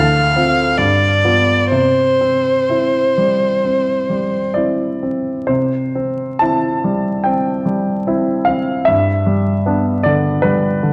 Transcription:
0.00 0.76 D2 soft
0.00 0.79 F5 medium
0.36 0.75 C4 soft
0.36 0.75 F4 soft
0.77 1.69 G2 soft
0.77 1.70 D5 medium
1.25 1.69 B3 soft
1.25 1.69 F4 soft
1.71 3.61 C3 soft
1.71 4.51 C5 medium
2.21 2.68 C4 soft
2.69 3.14 C4 soft
2.69 3.14 E4 soft
3.18 3.92 G3 soft
3.65 4.38 C4 soft
4.10 4.84 G3 soft
4.54 4.99 C4 soft
4.54 4.99 E4 soft
4.54 5.48 D5 soft
5.03 5.49 C4 soft
5.47 7.22 C3 soft
5.47 6.41 C5 medium
5.95 6.40 C4 soft
6.39 6.80 C4 soft
6.39 6.81 E4 soft
6.39 7.25 A5 medium
6.84 7.50 G3 soft
7.24 7.91 C4 soft
7.24 8.47 G5 soft
7.66 8.31 G3 soft
8.07 8.43 C4 soft
8.07 8.44 E4 soft
8.45 8.87 C4 soft
8.45 8.86 F5 soft
8.85 10.41 G2 soft
8.85 10.05 E5 medium
9.26 9.90 G3 soft
9.66 10.02 B3 soft
9.66 10.02 D4 soft
10.03 10.67 D3 soft
10.03 10.43 D5 medium
10.42 10.93 G3 soft
10.42 10.93 B4 medium
10.83 10.93 D3 soft

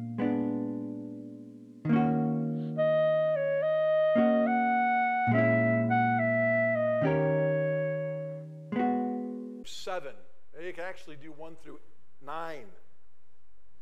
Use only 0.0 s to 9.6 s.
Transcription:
0.00 1.90 A#2 soft
0.00 0.17 G#3 soft
0.00 0.18 B3 soft
0.00 0.20 D4 medium
0.18 1.89 G#3 soft
0.18 1.90 B3 soft
0.18 1.91 D4 soft
1.85 5.28 D#3 soft
1.89 4.14 A#3 soft
1.89 4.16 C#4 medium
1.96 4.17 F#4 medium
2.78 3.37 D#5 medium
3.36 3.64 C#5 medium
3.62 4.48 D#5 medium
4.16 5.30 A#3 soft
4.16 5.31 C#4 soft
4.16 5.32 F#4 soft
4.47 5.32 F#5 medium
5.27 7.00 A#2 medium
5.31 7.02 G#3 medium
5.31 7.02 C#4 medium
5.31 5.85 E5 medium
5.38 7.04 E4 medium
5.90 6.21 F#5 medium
6.19 6.77 E5 medium
6.76 7.07 D#5 medium
7.02 8.74 D#3 soft
7.02 8.75 C#4 soft
7.02 8.76 G4 soft
7.02 8.48 C#5 medium
7.07 8.77 A#4 soft
8.72 9.64 G#3 soft
8.72 9.64 B3 soft
8.79 9.64 F#4 soft

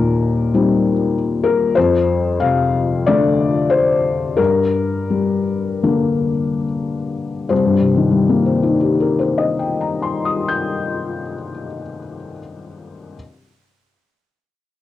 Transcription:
0.00 1.72 D#2 soft
0.00 0.91 A#2 soft
0.00 1.14 A#4 medium
0.54 1.72 G3 soft
0.54 1.72 C4 soft
0.54 1.72 D#4 soft
1.43 1.75 A#4 medium
1.75 4.34 F2 medium
1.75 2.40 C5 medium
2.40 3.45 C3 soft
2.40 3.05 F5 medium
3.06 4.35 D3 soft
3.06 4.35 A3 soft
3.06 4.36 D4 soft
3.06 3.71 D5 medium
3.70 4.38 C5 medium
4.37 7.46 G2 soft
4.37 6.62 A#4 medium
5.10 6.31 G3 soft
5.83 7.46 D3 soft
5.83 7.46 A#3 soft
5.83 7.47 D4 soft
7.49 11.19 C2 soft
7.49 9.17 C5 soft
7.65 11.35 G2 soft
7.80 11.49 C3 soft
7.96 11.65 D#3 soft
8.11 11.80 G3 soft
8.29 11.98 A#3 soft
8.46 12.15 C4 soft
8.63 12.32 D#4 soft
8.80 12.39 G4 soft
9.00 12.39 A#4 soft
9.19 12.39 C5 soft
9.38 12.38 D#5 soft
9.59 12.39 G5 soft
9.81 12.39 A#5 soft
10.02 12.39 C6 soft
10.25 12.39 D#6 soft
10.48 12.39 G6 soft

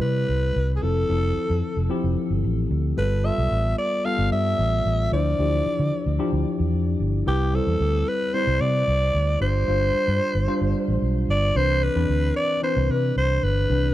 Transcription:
0.00 0.23 C3 loud
0.00 0.85 G3 medium
0.00 0.83 C4 medium
0.00 0.83 E4 medium
0.00 0.84 B4 medium
0.00 0.71 B4 loud
0.29 0.50 C2 medium
0.56 0.77 C2 loud
0.77 0.84 G#4 medium
0.82 1.04 F1 medium
0.82 1.07 F3 medium
0.82 1.07 C4 medium
0.82 1.08 E4 medium
0.82 1.90 A4 medium
0.82 1.08 A4 medium
1.09 1.31 F1 loud
1.09 1.84 F3 medium
1.09 1.84 C4 medium
1.09 1.84 E4 medium
1.09 1.84 A4 medium
1.50 1.61 F2 medium
1.77 1.87 F1 medium
1.90 2.89 F3 medium
1.90 2.89 C4 medium
1.90 2.89 E4 medium
1.90 2.90 G4 medium
2.04 2.14 F1 medium
2.30 2.41 G1 medium
2.44 2.65 A1 medium
2.71 2.92 D2 medium
2.97 3.29 G1 medium
2.97 3.22 G3 medium
2.97 3.22 B3 medium
2.97 3.22 F4 medium
2.97 3.22 A4 medium
2.97 3.27 B4 medium
3.24 3.99 G3 medium
3.24 3.99 B3 medium
3.24 3.99 F4 medium
3.24 3.99 A4 medium
3.24 3.78 E5 loud
3.38 3.49 B1 medium
3.51 3.73 A1 medium
3.78 4.07 D5 loud
4.05 5.04 G3 medium
4.05 5.04 B3 medium
4.05 5.04 F4 medium
4.05 5.04 A4 medium
4.05 4.32 F5 loud
4.18 4.29 G1 medium
4.32 4.53 G2 medium
4.32 5.08 E5 loud
4.59 4.80 A1 medium
4.85 5.07 A1 medium
5.12 5.33 D2 loud
5.12 5.37 F3 medium
5.12 5.37 D4 medium
5.12 5.37 E4 medium
5.12 5.37 C5 medium
5.12 6.16 D5 medium
5.39 5.60 D2 medium
5.39 5.45 E3 soft
5.39 6.13 D4 medium
5.39 6.14 E4 medium
5.39 6.14 G4 medium
5.45 6.16 F3 medium
5.79 5.90 D3 loud
6.06 6.17 D2 medium
6.19 7.18 F3 medium
6.19 7.18 D4 medium
6.19 7.19 E4 medium
6.19 7.19 G4 loud
6.33 6.43 D2 medium
6.60 6.70 E2 medium
6.73 6.94 F2 medium
7.00 7.21 G1 medium
7.26 7.59 C2 loud
7.26 7.51 G3 medium
7.26 7.51 C4 medium
7.26 7.51 E4 medium
7.26 7.56 G4 medium
7.26 7.52 B4 medium
7.53 8.28 G3 medium
7.53 8.28 C4 medium
7.53 8.28 E4 medium
7.53 8.10 A4 medium
7.53 8.28 C5 medium
7.67 7.77 E2 medium
7.80 8.02 D2 medium
8.09 8.35 B4 loud
8.33 9.33 G3 medium
8.33 9.33 C4 medium
8.33 9.33 E4 medium
8.33 8.62 C5 loud
8.33 9.33 C5 medium
8.47 8.58 C2 medium
8.61 8.82 C3 loud
8.61 9.41 D5 loud
8.88 9.09 C2 medium
9.14 9.36 D2 loud
9.40 9.62 G1 loud
9.40 9.66 G3 medium
9.40 9.66 D4 medium
9.40 9.66 F4 medium
9.40 10.98 C5 loud
9.40 9.66 C5 medium
9.67 9.89 G1 medium
9.67 10.42 G3 medium
9.67 10.42 D4 medium
9.67 10.42 F4 medium
9.67 10.43 C5 medium
9.95 muted fingered electric bass stroke soft
10.08 10.19 G2 loud
10.35 10.45 G1 medium
10.47 11.47 G3 medium
10.47 11.47 D4 medium
10.47 11.47 F4 medium
10.47 11.47 C5 loud
10.61 10.72 G1 medium
10.88 10.99 A1 medium
11.02 11.23 B1 medium
11.28 11.50 G1 medium
11.28 11.58 D5 loud
11.55 11.87 C2 medium
11.55 11.92 E3 medium
11.55 11.93 C4 medium
11.55 11.93 D4 medium
11.55 11.93 B4 medium
11.55 11.85 C5 loud
11.83 12.36 B4 loud
11.95 12.06 E2 medium
11.95 12.57 E3 medium
11.95 12.58 C4 medium
11.95 12.58 D4 medium
11.95 12.58 B4 medium
12.09 12.30 D2 medium
12.36 12.61 D5 loud
12.62 13.61 E3 medium
12.62 13.62 C4 medium
12.62 13.62 D4 medium
12.62 13.62 B4 medium
12.62 12.92 C5 loud
12.77 12.87 C2 medium
12.89 13.11 C3 loud
12.89 13.17 B4 medium
13.16 13.38 C2 medium
13.16 13.45 C5 loud
13.43 13.64 G1 loud
13.43 13.94 B4 loud
13.69 13.91 C2 loud
13.69 13.94 E3 medium
13.69 13.94 C4 medium
13.69 13.94 D4 medium
13.69 13.94 B4 medium

